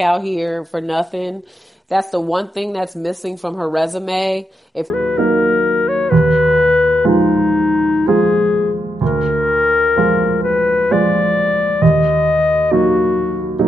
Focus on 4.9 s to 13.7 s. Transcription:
Already playing: D#2 F#3 A#3 D#4
4.93 B4
5.18 F#3 A#3 D#4 A#4
5.89 C#5
6.10 D#2 B4
7.04 F3 G#3 D#4 F4
8.07 F3 G#3 F4 G#4
9.01 D2 A#4
9.96 F3 G#3 F4
10.43 B4
10.91 F3 G#3 F4 D5
11.82 D#2 D#5
12.71 F#3 A#3 D#4 F#4
13.59 F#3 A#3 D#4

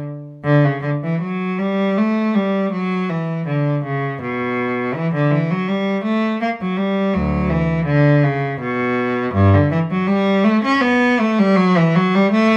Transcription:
0.44 D3
0.64 C#3
0.82 D3
1.03 E3
1.21 F#3
1.58 G3
1.98 A3
2.35 G3
2.72 F#3
3.09 E3
3.46 D3
3.84 C#3
4.21 B2
4.94 E3
5.14 D3
5.31 E3
5.51 F#3
5.68 G3
6.04 A3
6.41 A#3
6.61 F#3
6.77 G3
7.14 D2 F#3
7.50 E3
7.86 D3
8.24 C#3
8.60 B2
9.34 G2
9.54 D3
9.71 E3
9.91 F#3
10.07 G3
10.44 A3
10.64 C#4
10.81 B3
11.20 A3
11.39 G3
11.56 F#3
11.77 E3
11.95 F#3
12.14 G3
12.32 A3

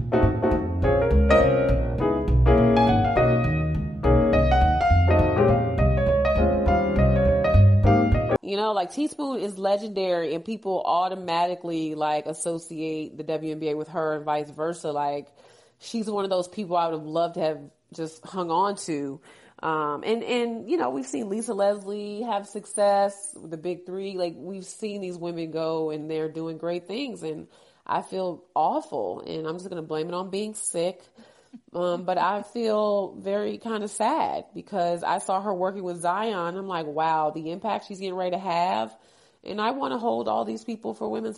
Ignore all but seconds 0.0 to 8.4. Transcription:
Already playing: A#2
0.12 A3 C4 D#4 F#4
0.23 A2
0.42 A3 C4 D#4 F#4
0.51 F2
0.82 A#1 C4 C#4 F4 G#4 C#5
1.02 A#4
1.11 C#2
1.29 C4 C#4 F4 A#4 D#5
1.40 C2
1.69 A#1
1.98 C#2 B3 D#4 E4 G#4
2.28 B1
2.46 A#3 C#4 E4 G#4
2.57 A#1
2.77 G#5
2.87 G#1 F#5
3.04 F5, muted upright bass stroke
3.15 B1 A#3 C#4 D#4 F#4 D#5
3.44 D#2
3.74 C#2
4.03 B1 A#3 C#4 D#4 G#4
4.21 muted upright bass stroke
4.33 C2 D#5
4.51 F#5
4.61 D#2
4.79 F5, muted upright bass stroke
4.90 F2
5.07 A3 C4 D#4 F#4 D#5
5.19 A2
5.36 A#2 G#3 C4 C#4 G4
5.48 F2 F5
5.78 C2 D#5
5.97 C#5
6.06 C#2 C#5
6.25 D#5
6.35 D2 G#3 C4 C#4 F4
6.53 muted upright bass stroke
6.66 D#2 G3 C4 C#4 F4 F5
6.96 C2 D#5
7.16 C#5
7.25 D#2 C#5
7.44 D#5
7.54 G2
7.83 G#2 A#3 C4 D#4 G4 F5
8.12 A#2 D#5
8.29 A#3 C4 D#4 G4 C#5

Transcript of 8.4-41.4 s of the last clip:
You know, like Teaspoon is legendary, and people automatically like associate the WNBA with her, and vice versa. Like, she's one of those people I would have loved to have just hung on to. Um, and, and, you know, we've seen Lisa Leslie have success, with the big three. Like we've seen these women go and they're doing great things and I feel awful and I'm just going to blame it on being sick. Um, but I feel very kind of sad because I saw her working with Zion. I'm like, wow, the impact she's getting ready to have. And I want to hold all these people for women's